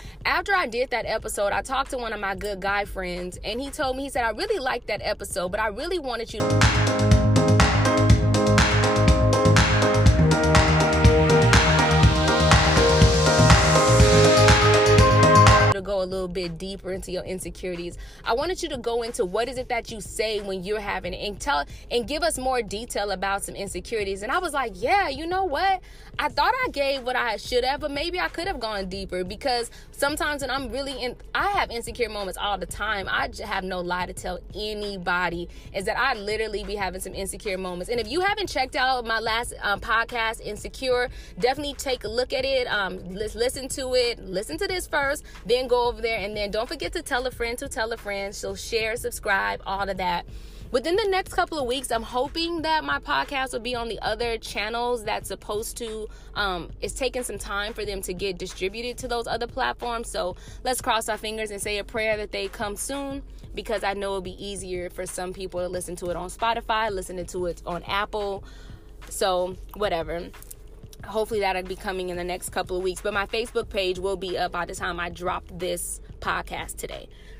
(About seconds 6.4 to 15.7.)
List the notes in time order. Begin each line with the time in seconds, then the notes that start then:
Already playing: G#3 C4 D#4 G#4 C5, riser
6.50 G#1, closed hi-hat
6.62 kick, clap, closed hi-hat
6.75 G#1, closed hi-hat
6.87 C4 D#4 G#4 C5, closed hi-hat
6.99 G#1, closed hi-hat
7.11 kick, closed hi-hat
7.24 G#1
7.36 C4 D#4 G#4 C5, closed hi-hat, high conga
7.48 G#2, closed hi-hat
7.60 kick, clap, closed hi-hat
7.73 G#1
7.85 C4 D#4 G#4 C5, closed hi-hat
7.97 G#1, closed hi-hat
8.10 kick, closed hi-hat
8.22 G#1
8.34 C4 D#4 G#4 C5, closed hi-hat
8.47 G#1, closed hi-hat
8.59 kick, clap, closed hi-hat
8.71 G#1, closed hi-hat
8.84 C4 D#4 G#4 C5, clap, closed hi-hat
8.96 G#1, closed hi-hat
9.08 kick, closed hi-hat
9.21 G#1
9.33 C4 D#4 G#4 C5, closed hi-hat
9.45 G#2, closed hi-hat, high conga
9.57 kick, clap, closed hi-hat
9.70 G#1
9.82 C4 D#4 G#4 C5, closed hi-hat
9.94 G#1, closed hi-hat
10.06 D#3 G4 A#4, kick, closed hi-hat
10.19 D#2, high conga
10.31 A#3 D#4 G4 A#4, closed hi-hat
10.43 D#2, closed hi-hat
10.56 kick, clap, closed hi-hat
10.68 D#2, closed hi-hat
10.80 A#3 D#4 G4 A#4, closed hi-hat
10.93 D#2, closed hi-hat
11.04 kick, closed hi-hat
11.17 D#2
11.29 A#3 D#4 G4 A#4, closed hi-hat, high conga
11.42 A#1, closed hi-hat
11.54 kick, clap, closed hi-hat
11.67 D#2
11.79 A#3 D#4 G4 A#4, closed hi-hat
11.91 D#2, closed hi-hat
12.03 C5, kick, closed hi-hat
12.16 D#2, closed hi-hat
12.28 A#3 D#4 G4 A#4, closed hi-hat
12.40 D#2, closed hi-hat
12.52 kick, clap, closed hi-hat
12.65 D#2, closed hi-hat
12.77 A#3 D#4 G4 A#4, kick, clap, closed hi-hat
12.89 D#2, closed hi-hat
13.02 kick, closed hi-hat
13.14 D#2, closed hi-hat
13.26 A#3 D#4 G4 A#4, closed hi-hat
13.39 A#1, closed hi-hat, high conga
13.51 kick, clap, closed hi-hat
13.63 D#2
13.75 C4 D#4 G#4 C5, closed hi-hat
13.88 A#1, closed hi-hat
14.00 C4 D#4 G#4, kick, closed hi-hat, tambourine, crash, downlifter
14.12 G#1, tambourine, high conga
14.24 D#4 G#4 C5 D#5, closed hi-hat
14.37 G#1, closed hi-hat, tambourine
14.49 kick, clap, closed hi-hat, tambourine
14.61 G#1, tambourine
14.74 D#4 G#4 C5 D#5, closed hi-hat
14.86 G#1, closed hi-hat, tambourine
14.98 C5, kick, closed hi-hat, tambourine
15.11 G#1, tambourine
15.23 D#4 G#4 C5 D#5, closed hi-hat, high conga
15.35 G#2, closed hi-hat, tambourine
15.48 kick, clap, closed hi-hat, tambourine
15.60 G#1, tambourine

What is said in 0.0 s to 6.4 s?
after I did that episode, I talked to one of my good guy friends, and he told me, he said, I really liked that episode, but I really wanted you